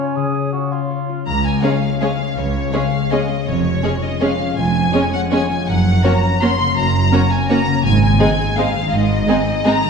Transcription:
0.00 0.15 C#3 soft
0.00 0.18 C#4 soft
0.00 0.33 C#4 soft
0.00 1.09 C#4 soft
0.00 0.51 F4 soft
0.00 1.44 G#4 soft
0.00 0.89 C#5 soft
0.00 1.09 C#5 medium
0.00 0.70 G#5 soft
0.16 1.25 C#3 soft
0.16 0.52 G#4 soft
0.34 1.62 C#4 soft
0.52 1.08 F4 soft
0.52 0.73 F#4 medium
0.72 1.27 F4 soft
0.72 4.62 G#5 soft
0.90 4.80 C#5 soft
1.09 4.99 F4 soft
1.26 1.57 C#2 soft
1.26 2.36 C#3 soft
1.26 1.43 A#5 medium
1.45 1.81 G#4 soft
1.45 1.63 G#5 medium
1.63 1.71 G#3 soft
1.63 2.00 C#4 soft
1.63 1.72 C#4 soft
1.63 1.71 G#4 soft
1.63 1.71 C#5 soft
1.63 1.99 F5 medium
1.83 2.54 G#4 soft
2.00 2.10 G#3 soft
2.00 2.73 C#4 soft
2.00 2.10 C#4 soft
2.00 2.09 G#4 soft
2.00 2.09 C#5 soft
2.00 2.36 F5 medium
2.20 3.29 G#3 soft
2.37 2.67 C#2 soft
2.37 3.49 C#3 soft
2.37 2.73 C#5 medium
2.55 2.91 G#4 soft
2.73 2.82 G#3 soft
2.73 3.11 C#4 soft
2.73 2.82 C#4 soft
2.73 2.81 G#4 soft
2.73 2.81 C#5 soft
2.73 3.11 F5 medium
2.93 5.69 G#4 soft
3.11 3.20 G#3 soft
3.11 3.64 C#4 soft
3.11 3.20 C#4 soft
3.11 3.19 G#4 soft
3.11 3.19 C#5 soft
3.11 3.47 D#5 medium
3.30 3.82 G#3 soft
3.48 3.77 F1 soft
3.48 3.77 F2 medium
3.48 4.56 F2 soft
3.48 4.02 C#5 medium
3.65 4.01 C#4 soft
3.83 4.20 G#3 soft
3.83 3.92 G#3 soft
3.83 3.92 C#4 soft
3.83 3.91 G#4 soft
3.83 3.91 C#5 soft
4.03 4.73 C#4 soft
4.03 4.21 D#5 medium
4.20 4.92 G#3 soft
4.20 4.29 G#3 soft
4.20 4.29 C#4 soft
4.20 4.28 G#4 soft
4.20 4.28 C#5 soft
4.20 4.57 F5 medium
4.39 5.49 F3 soft
4.56 4.87 F1 soft
4.56 4.87 F2 soft
4.56 5.69 F2 soft
4.56 5.11 G#5 medium
4.74 5.11 C#4 soft
4.93 5.30 G#3 soft
4.93 5.02 G#3 soft
4.93 5.02 C#4 soft
4.93 5.01 G#4 soft
4.93 5.01 C#5 soft
5.13 5.84 C#4 soft
5.13 5.20 F#5 medium
5.31 5.69 G#3 soft
5.31 5.40 G#3 soft
5.31 5.39 C#4 soft
5.31 5.39 G#4 soft
5.31 5.39 C#5 soft
5.31 5.48 G#5 medium
5.50 5.69 F3 soft
5.50 5.67 G#5 medium
5.67 5.97 F#1 medium
5.67 5.97 F#2 medium
5.67 6.76 F#2 soft
5.67 6.03 F#5 medium
5.85 6.22 C#4 soft
6.03 6.40 A#3 soft
6.03 6.12 A#3 soft
6.03 6.12 C#4 soft
6.03 6.11 F#4 soft
6.03 6.11 C#5 soft
6.03 6.41 A#5 medium
6.23 6.93 C#4 soft
6.41 6.49 A#3 soft
6.41 7.11 A#3 soft
6.41 6.49 C#4 soft
6.41 6.50 F#4 soft
6.41 6.50 C#5 soft
6.41 6.77 C6 medium
6.60 7.66 C#3 soft
6.76 7.06 F#1 medium
6.76 7.06 F#2 medium
6.76 7.86 F#2 soft
6.76 7.30 A#5 medium
6.94 7.30 C#4 soft
7.12 7.48 A#3 soft
7.12 7.20 A#3 soft
7.12 7.21 C#4 soft
7.12 7.20 F#4 soft
7.12 7.20 C#5 soft
7.31 7.86 C#4 soft
7.31 7.50 G#5 medium
7.49 7.86 A#3 soft
7.49 7.58 A#3 soft
7.49 7.58 C#4 soft
7.49 7.57 F#4 soft
7.49 7.57 C#5 soft
7.49 7.84 A#5 medium
7.67 7.85 C#3 soft
7.84 8.14 G#1 medium
7.84 8.91 G#2 soft
7.84 8.14 G#2 medium
7.84 8.00 G#5 medium
8.01 8.37 C4 soft
8.01 8.56 G#5 medium
8.19 8.28 G#3 soft
8.19 8.56 G#3 soft
8.19 8.28 C4 soft
8.19 8.27 D#4 soft
8.19 8.27 G#4 soft
8.39 9.09 C4 soft
8.57 9.27 G#3 soft
8.57 8.65 G#3 soft
8.57 8.66 C4 soft
8.57 8.65 D#4 soft
8.57 8.65 G#4 soft
8.57 8.92 F5 medium
8.75 9.83 D#3 soft
8.92 9.22 G#1 medium
8.92 9.22 G#2 medium
8.92 9.90 G#2 medium
8.92 9.66 D#5 medium
9.10 9.46 C4 soft
9.28 9.36 G#3 medium
9.28 9.64 G#3 soft
9.28 9.36 C4 soft
9.28 9.36 D#4 soft
9.28 9.36 G#4 medium
9.47 9.90 C4 soft
9.65 9.90 G#3 soft
9.65 9.74 G#3 soft
9.65 9.74 C4 soft
9.65 9.74 D#4 soft
9.65 9.73 G#4 medium
9.65 9.90 A#5 medium
9.84 9.90 D#3 soft

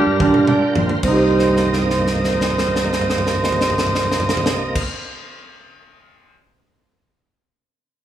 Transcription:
0.00 0.99 G3 medium
0.00 0.14 D4 medium
0.00 1.00 F4 medium
0.00 0.71 G4 loud
0.00 1.00 A#4 medium
0.06 0.59 G2 medium
0.20 0.42 D4 medium
0.20 kick medium
0.20 mid tom medium
0.34 mid tom medium
0.47 0.90 D4 medium
0.47 0.74 G5 medium
0.47 mid tom medium
0.75 0.87 A#1 medium
0.75 1.01 C5 medium
0.75 floor tom medium
0.89 floor tom medium
1.03 4.83 C2 medium
1.03 4.83 C3 medium
1.03 4.83 A#3 medium
1.03 4.83 C4 medium
1.03 4.83 C5 medium
1.03 4.83 D#5 medium
1.03 kick medium
1.03 crash medium
1.08 4.85 D#4 medium
1.08 4.87 G4 medium
1.16 4.89 C5 medium
1.31 floor tom soft
1.39 snare soft
1.48 floor tom soft
1.57 snare soft
1.65 floor tom soft
1.73 snare soft
1.82 floor tom soft
1.90 snare soft
1.99 floor tom soft
2.07 snare soft
2.15 floor tom medium
2.24 snare medium
2.33 floor tom medium
2.41 snare medium
2.50 floor tom medium
2.58 snare medium
2.67 floor tom medium
2.76 snare medium
2.84 floor tom medium
2.93 snare medium
3.01 floor tom medium
3.10 snare medium
3.18 floor tom medium
3.27 snare medium
3.35 floor tom medium
3.44 snare medium
3.52 floor tom medium
3.61 snare medium
3.70 floor tom medium
3.78 snare medium
3.86 floor tom medium
3.95 snare medium
4.03 floor tom medium
4.12 snare medium
4.20 floor tom medium
4.29 snare medium
4.37 floor tom medium
4.46 snare medium
4.75 kick medium
4.75 crash medium

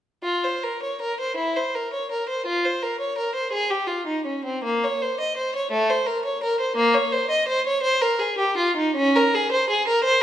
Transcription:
0.23 0.42 F4 medium
0.44 0.63 C5 medium
0.63 0.81 A#4 medium
0.83 1.00 C#5 soft
1.01 1.18 A#4 medium
1.20 1.37 C5 medium
1.36 1.54 E4 medium
1.56 1.74 C5 medium
1.75 1.92 A#4 soft
1.93 2.10 C#5 soft
2.11 2.28 A#4 medium
2.29 2.46 C5 medium
2.46 2.63 F4 medium
2.65 2.82 C5 medium
2.83 3.00 A#4 medium
3.00 3.17 C#5 medium
3.18 3.34 A#4 medium
3.35 3.52 C5 medium
3.52 3.69 G#4 medium
3.70 3.88 G4 medium
3.87 4.06 F4 soft
4.06 4.25 D#4 soft
4.26 4.44 C#4 soft
4.45 4.63 C4 medium
4.64 4.82 A#3 medium
4.84 5.01 C#5 medium
5.02 5.19 C5 medium
5.20 5.37 D#5 medium
5.37 5.54 C5 medium
5.56 5.72 C#5 medium
5.71 5.89 A3 medium
5.90 6.07 C5 medium
6.07 6.24 A#4 medium
6.25 6.42 C#5 medium
6.43 6.60 A#4 medium
6.60 6.77 C5 medium
6.76 6.94 A#3 medium
6.94 7.12 C#5 medium
7.12 7.30 C5 medium
7.30 7.48 D#5 medium
7.48 7.65 C5 medium
7.67 7.84 C#5 medium
7.83 8.01 C5 medium
8.01 8.20 A#4 medium
8.19 8.38 G#4 medium
8.38 8.57 G4 medium
8.57 8.76 F4 medium
8.76 8.95 D#4 medium
8.95 9.14 C#4 medium
9.16 9.33 A#4 medium
9.35 9.52 G#4 medium
9.52 9.68 C5 medium
9.70 9.86 G#4 medium
9.88 10.04 A#4 medium
10.04 10.21 C5 medium

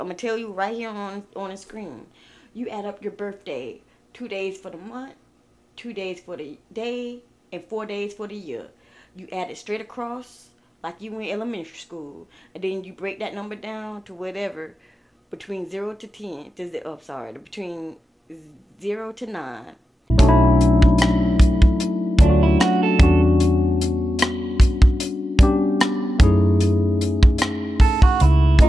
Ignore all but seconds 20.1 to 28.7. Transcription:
20.10 20.18 F#3 medium
20.10 20.19 A3 medium
20.10 20.20 C#4 medium
20.10 20.21 D4 medium
20.10 20.29 E4 medium
20.18 21.58 B1 medium
20.18 21.68 F#3 medium
20.18 21.69 A3 medium
20.18 21.70 C#4 medium
20.18 21.70 D4 medium
20.18 20.28 D#4 medium
20.18 kick medium
20.18 closed hi-hat medium
20.29 21.74 E4 loud
20.61 closed hi-hat medium
20.82 kick medium
20.98 cross-stick loud
20.98 closed hi-hat medium
21.40 kick medium
21.40 closed hi-hat medium
21.62 kick medium
21.80 closed hi-hat medium
22.19 22.55 D2 medium
22.19 22.94 F#3 medium
22.19 22.95 A3 medium
22.19 22.95 C#4 medium
22.19 22.42 D4 medium
22.19 22.96 D4 medium
22.19 kick medium
22.19 closed hi-hat medium
22.23 22.29 F4 medium
22.30 22.99 F#4 medium
22.43 22.59 E4 medium
22.60 22.81 F#4 medium
22.60 cross-stick medium
22.60 closed hi-hat medium
22.83 23.21 A4 medium
22.98 24.79 E2 medium
22.98 24.49 G3 medium
22.98 24.49 B3 medium
22.98 24.50 C#4 medium
22.98 24.50 D4 medium
22.98 kick loud
22.98 closed hi-hat medium
23.03 24.51 F#4 medium
23.40 closed hi-hat medium
23.81 closed hi-hat medium
24.19 cross-stick medium
24.19 closed hi-hat medium
24.60 kick medium
24.60 closed hi-hat medium
24.82 kick medium
25.00 closed hi-hat medium
25.39 26.19 G3 medium
25.39 26.20 B3 medium
25.39 26.19 C#4 medium
25.39 26.21 D4 medium
25.39 kick medium
25.39 closed hi-hat medium
25.43 26.21 G4 medium
25.81 cross-stick loud
25.81 closed hi-hat medium
26.19 27.99 F#2 medium
26.19 27.69 A3 medium
26.19 27.70 C#4 medium
26.19 27.70 D#4 medium
26.19 27.70 E4 medium
26.19 kick loud
26.19 closed hi-hat medium
26.23 27.71 G#4 medium
26.60 closed hi-hat medium
27.01 closed hi-hat medium
27.23 kick medium
27.38 cross-stick medium
27.38 closed hi-hat medium
27.80 28.02 A4 medium
27.80 kick medium
27.80 open hi-hat soft
28.02 28.22 F#4 medium
28.02 kick medium
28.20 28.56 C#2 medium
28.20 28.59 E4 medium
28.20 closed hi-hat medium
28.59 28.69 A3 medium
28.59 28.69 C#4 medium
28.59 28.69 D#4 medium
28.59 28.69 E4 medium
28.59 28.69 D#5 medium
28.59 kick medium
28.59 closed hi-hat medium
28.63 28.69 F4 medium

